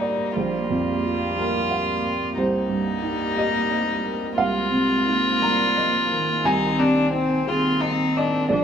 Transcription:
Already playing: C2 G2 G3 A#3 D#4 G4 C5 D#5
0.01 A#4 D5
0.35 A#1 F4 C5 F5
0.70 F2
1.03 F4
1.37 G4 A#4
1.71 F5
2.04 A#4
2.35 C2 G3 A#3 D#4 C5
2.68 G2
3.02 D#4
3.35 G4 D#5
3.71 D#5
4.03 A#4
4.36 C2 G#3 A#3 F4 F5 G#5
4.71 C3
5.07 D#4
5.42 G3 A#4 A#5
5.77 F3 D#5
6.12 D#3 A#4
6.44 C2 C4 D#4 G#5
6.79 C3 D4
7.12 C4 D#4
7.47 D#3 C4 F4 G#4
7.81 D#4 D#5
8.16 D4 A#4 D#5
8.49 A#1 F3 D4 D5

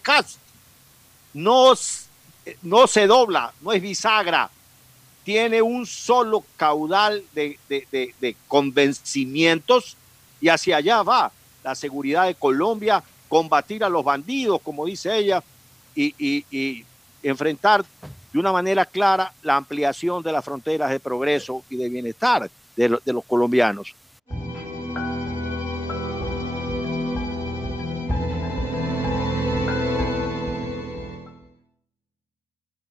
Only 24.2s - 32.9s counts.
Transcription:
24.29 E1 E2 B3 G4 B4 G5 B5 C#6, taiko
24.63 E2
24.94 E3 G5 F#6
25.26 E2, taiko
25.58 E2 D6
25.89 E3 E6
26.21 E2, taiko
26.53 E2
26.68 taiko
26.84 E3
27.16 E2, taiko
27.48 E2
27.63 taiko
27.80 E3
28.09 E1 E2 C4 A4 B4 A5 C7, taiko
28.42 E2
28.58 taiko
28.74 E3 C#6
29.05 E2, taiko
29.37 E2
29.52 taiko
29.68 E3 F#6
29.99 E2, taiko
30.31 E2
30.47 taiko
30.63 E3, taiko low-mid
30.94 E2, taiko
31.26 E2 E6
31.41 taiko
31.59 E3

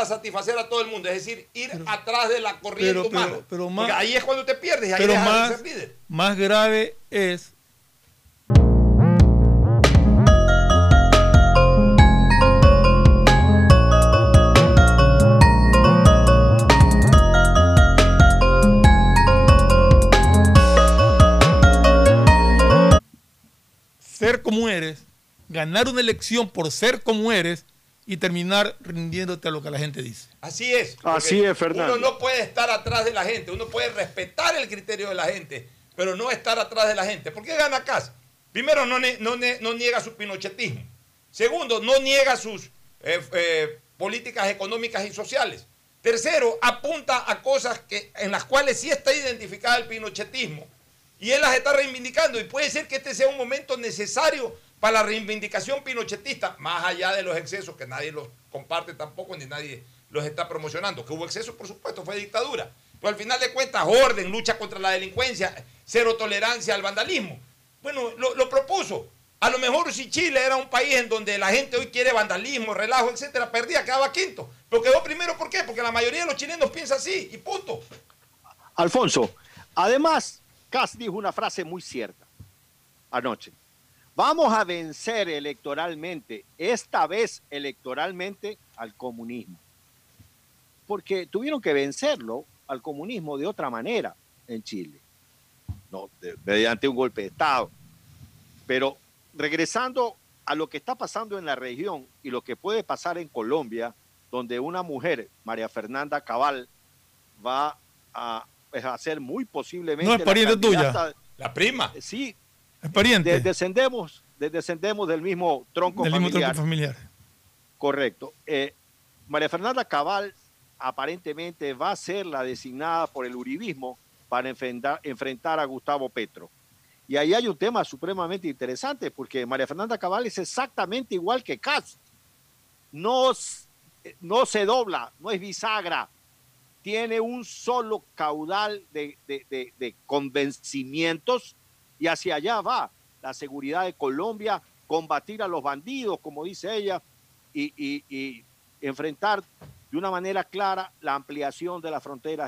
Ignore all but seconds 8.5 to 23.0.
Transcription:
Already playing: A#2 C#3 G#3
8.55 A#1 A#2, kick
8.77 A#2
8.98 A#2 F3
9.20 A#1 A#2, kick
9.41 A#2
9.62 A#2
9.78 A#1
9.84 C#3, finger snap, snare
9.95 A#1, kick
10.05 G#3
10.16 C#3
10.27 F1 F2 D#5 D#6, kick
10.48 F2 F5 F6
10.70 F2 D#5 D#6
10.91 F1 F2 F5 F6, kick
11.13 F2 D#5 D#6, finger snap, snare
11.34 F1 F2 F5 F6, kick
11.55 C3 C5 C6
11.77 D#1 G#3
11.98 F1 F2 G#5 G#6, kick
12.20 F2
12.30 D#1 A#5 A#6
12.41 F2 C5 C6
12.62 F1 F2 C#5 C#6, kick
12.84 F2 C5 C6
13.05 F1 F2, kick
13.27 C3 G#5 G#6, finger snap, snare
13.38 F2
13.48 G#3
13.70 A#1 A#2 C#5 C#6, kick, closed hi-hat
13.91 A#2 D#5 D#6
14.02 closed hi-hat
14.13 A#2 C#5 C#6
14.23 A#1
14.34 A#1 A#2 D#5 D#6, kick, closed hi-hat
14.55 A#2 F3 C#5 C#6, finger snap, snare, closed hi-hat
14.66 A#1
14.77 A#1 A#2 F5 F6, kick
14.88 closed hi-hat
14.98 C#3 C#5 C#6
15.20 A#2 G#3, closed hi-hat
15.41 A#1 A#2 A#5 A#6, kick, closed hi-hat
15.63 A#2
15.73 C5 C6, closed hi-hat
15.84 A#2 F3 C#5 C#6
16.05 A#1 A#2 D#5 D#6, kick, closed hi-hat
16.27 A#2 C#5 C#6, closed hi-hat
16.48 A#2
16.59 closed hi-hat
16.64 A#1
16.70 C#3 A#5 A#6, finger snap, snare
16.80 A#1, kick, closed hi-hat
16.91 G#3, closed hi-hat
17.02 C#3, closed hi-hat
17.07 closed hi-hat
17.12 F1 F2 D#5 D#6, kick, closed hi-hat
17.18 closed hi-hat
17.34 F2 F5 F6
17.45 closed hi-hat
17.55 F2 D#5 D#6
17.77 F1 F2 F5 F6, kick, closed hi-hat
17.98 F2 D#5 D#6, finger snap, snare, closed hi-hat
18.20 F1 F2 F5 F6, kick
18.30 closed hi-hat
18.41 C3 C5 C6
18.63 D#1 G#3, closed hi-hat
18.84 F1 F2 G#5 G#6, kick, closed hi-hat
19.05 F2
19.16 D#1 A#5 A#6, closed hi-hat
19.27 F2 C5 C6
19.48 F1 F2 C#5 C#6, kick, closed hi-hat
19.59 closed hi-hat
19.70 F2 C5 C6, closed hi-hat
19.91 F1 F2, kick
20.02 closed hi-hat
20.12 C3 G#5 G#6, finger snap, snare
20.23 F2, closed hi-hat
20.34 G#3, closed hi-hat
20.45 closed hi-hat
20.55 A#1 A#3 C#4 G#4 C#5 C#6, kick, closed hi-hat, crash
20.77 D#5 D#6, cross-stick
20.88 closed hi-hat
20.98 A#2 C#5 C#6
21.09 A#1
21.20 A#1 D#5 D#6, kick, closed hi-hat
21.41 F3 C#5 C#6, finger snap, snare, closed hi-hat
21.52 A#1
21.63 A#1 F5 F6, kick
21.73 closed hi-hat
21.84 C#5 D#5 C#6
22.06 A#2 C#5, closed hi-hat
22.27 A#1 D#5 A#5 A#6, kick, closed hi-hat
22.59 C5 C6, closed hi-hat
22.70 F3 C#5 C#6
22.91 A#1 D#5 D#6, kick, closed hi-hat

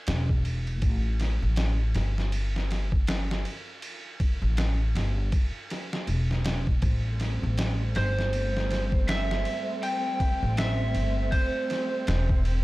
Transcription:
0.07 E1, snare, ride
0.29 kick
0.45 ride
0.67 ride
0.82 A1, kick, ride
1.20 snare, ride
1.43 A1
1.56 snare, ride
1.95 G1, snare, ride
2.18 snare
2.32 ride
2.56 snare
2.71 snare, ride
2.92 kick
3.07 snare, ride
3.31 snare
3.45 ride
3.82 ride
4.20 kick, ride
4.42 A1
4.57 snare, ride
4.95 G1, snare, ride
5.32 kick, ride
5.70 snare, ride
5.93 snare
6.07 E1, ride
6.31 snare
6.45 snare, ride
6.67 kick
6.82 A1 G3 A3 C4, kick, ride
7.20 snare, ride
7.43 A1
7.58 snare, ride
7.95 G1 C5, snare, ride
8.19 snare
8.33 ride
8.57 snare
8.71 snare, ride
8.92 kick
9.08 E5, snare, ride
9.31 snare
9.45 ride
9.83 G5, ride
10.20 kick, ride
10.43 A1
10.57 E5, snare, ride
10.95 G1, ride
11.32 C5, kick, ride
11.70 snare, ride
12.07 E1, snare, ride
12.29 kick
12.45 ride

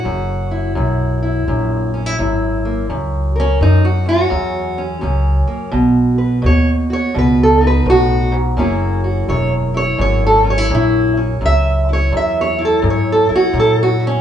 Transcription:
Already playing: F#4
0.05 F#1 F#2
0.51 E4
0.75 B1 F#2
1.22 E4
1.48 A#1 F#2
1.94 C#4
2.06 E4
2.19 G#1 F#2 E4
2.65 A#3
2.90 C#2 F#2
3.36 A#4
3.40 C#4
3.61 F#2 D#4
3.85 F#4
4.06 C#4 F#4
4.30 E2 F#2
4.78 C#4
5.01 C#2 F#2 C#4
5.47 A#3, muted upright bass stroke
5.72 B1 B2
6.18 B4
6.42 D#2 B2
6.46 C#5
6.90 F#4 C#5
7.14 C#2 B2
7.19 B4
7.43 A4
7.61 D#4
7.67 B4
7.86 B1 A2
7.90 F#4
8.32 G#2
8.57 F#1 F#2 A#3 C#4 E4 F#4
9.04 F#4
9.28 E1 F#2 C#5
9.74 E4 C#5
9.98 G#1 F#2 C#5
10.26 A4
10.44 C#4
10.50 C#5
10.58 E4
10.70 A#1 F#2
10.75 E4
11.17 C#4
11.41 C#2 F#2
11.46 E5
11.89 E4
11.93 C#5
12.12 E2 F#2
12.17 E5
12.41 C#5
12.59 E4
12.65 A4
12.82 F#2 G#2
12.90 C#5
13.12 A4
13.29 E4, muted upright bass stroke
13.35 F#4
13.53 F#2 A#2
13.60 A4
13.83 F#4
14.00 E4
14.07 C#4

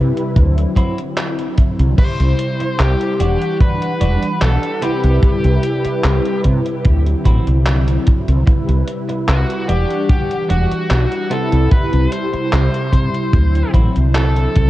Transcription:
Already playing: C3 G3 E4 B4
0.17 muted clean electric guitar stroke, closed hi-hat
0.34 D2 D3 F#3 C4 E4, kick, closed hi-hat
0.58 closed hi-hat
0.76 F#3 C4 E4, kick, closed hi-hat
0.98 closed hi-hat
1.17 muted clean electric guitar stroke, clap, closed hi-hat
1.38 muted clean electric guitar stroke, closed hi-hat
1.58 kick, closed hi-hat
1.79 C2, closed hi-hat
1.97 C3 G3 E4 C5, muted clean electric guitar stroke, kick, closed hi-hat, crash
2.20 C2, muted clean electric guitar stroke, closed hi-hat
2.39 closed hi-hat
2.60 muted clean electric guitar stroke, closed hi-hat
2.79 C2 G4, clap, closed hi-hat
3.01 closed hi-hat
3.18 E1 E3 G3 D4 F#4 F#5, closed hi-hat
3.42 closed hi-hat
3.60 B4, kick, closed hi-hat
3.82 closed hi-hat
4.01 E1 G3 D4 F#4, closed hi-hat
4.23 closed hi-hat
4.41 B1 A4, muted clean electric guitar stroke, clap, closed hi-hat
4.63 muted clean electric guitar stroke, closed hi-hat
4.80 C3 G3 B3 C4 E4 G4 B4, closed hi-hat
5.04 C2, closed hi-hat
5.23 kick, closed hi-hat
5.44 C2, muted clean electric guitar stroke, closed hi-hat
5.63 closed hi-hat
5.84 muted clean electric guitar stroke, muted fretless electric bass stroke, closed hi-hat
6.04 C2, muted clean electric guitar stroke, clap, closed hi-hat
6.25 closed hi-hat
6.44 C3, muted clean electric guitar stroke, kick, closed hi-hat
6.66 muted clean electric guitar stroke, closed hi-hat
6.83 D2 D3 F#3 C4 E4, kick, closed hi-hat
7.07 closed hi-hat
7.25 A1 F#3 C4 E4, kick, closed hi-hat
7.47 C2, closed hi-hat
7.66 muted clean electric guitar stroke, clap, closed hi-hat
7.87 muted clean electric guitar stroke, closed hi-hat
8.07 kick, closed hi-hat
8.28 C2, closed hi-hat
8.46 C3 G3 E4 B4, muted clean electric guitar stroke, kick, closed hi-hat
8.68 C2, muted clean electric guitar stroke, closed hi-hat
8.88 closed hi-hat
9.09 muted clean electric guitar stroke, closed hi-hat
9.28 C2 F#4, muted clean electric guitar stroke, clap, closed hi-hat
9.50 closed hi-hat
9.67 E1 E3 G3 D4 F#4 G4 F#5, closed hi-hat
9.90 closed hi-hat
10.09 G4, kick, closed hi-hat
10.31 closed hi-hat
10.49 E1 G3 D4 F#4, closed hi-hat
10.71 muted fretless electric bass stroke, closed hi-hat
10.90 B1, muted clean electric guitar stroke, clap, closed hi-hat
11.11 muted clean electric guitar stroke, closed hi-hat
11.29 C3 G3 B3 C4 E4 G4 A4, closed hi-hat
11.52 C2, closed hi-hat
11.71 B4, kick, closed hi-hat
11.93 C2, muted clean electric guitar stroke, closed hi-hat
12.12 C5, closed hi-hat
12.33 muted clean electric guitar stroke, muted fretless electric bass stroke, closed hi-hat
12.53 C2, clap, closed hi-hat
12.74 closed hi-hat
12.92 C3, muted clean electric guitar stroke, kick, closed hi-hat
13.14 muted clean electric guitar stroke, closed hi-hat
13.32 D2 D3 F#3 C4 E4, kick, closed hi-hat
13.55 closed hi-hat
13.73 A1 F#3 C4 E4, kick, closed hi-hat
13.96 C2, closed hi-hat
14.14 A4, muted clean electric guitar stroke, clap, closed hi-hat
14.36 muted clean electric guitar stroke, closed hi-hat
14.55 C2, kick, closed hi-hat

